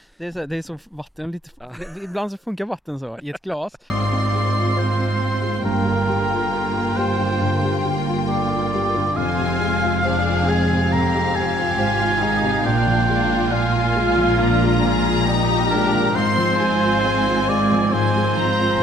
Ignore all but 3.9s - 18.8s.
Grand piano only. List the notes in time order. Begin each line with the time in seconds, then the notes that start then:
Already playing: G#3 C4 F4 C5
3.90 G#2
4.12 C4
4.34 G#3
4.56 F4
4.77 C5
4.98 F4
5.19 C4
5.41 G#3
5.63 G2
5.85 D3
6.08 G3
6.30 F4
6.52 A#4
6.74 F4
6.96 G3
7.18 D3
7.40 G2
7.63 G3
7.85 D3
8.06 F4
8.28 A#4
8.52 F4
8.73 G3
8.95 D3
9.16 F2
9.39 C3
9.61 G#3
9.83 F4
10.05 C5
10.27 F4
10.48 G#3
10.71 C3
10.92 F2
11.15 G#3
11.36 C3
11.57 F4
11.78 C5
12.00 F4
12.22 G#3
12.43 C3
12.65 A#2
12.87 F3
13.09 G#3
13.30 F4
13.52 D5
13.74 F4
13.95 G#3
14.17 F3
14.39 A#2
14.62 G#3
14.84 F3
15.06 F4
15.28 D5
15.50 F4
15.73 G#3
15.95 F3
16.16 G#2
16.38 F3
16.60 G#3
16.84 F4
17.05 C5
17.27 F4
17.49 G#3
17.72 F3
17.93 G#2
18.16 G#3
18.37 F3
18.59 F4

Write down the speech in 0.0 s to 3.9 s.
Det, är så, det är så vatten lite, det, ibland så funkar vatten så i ett glas.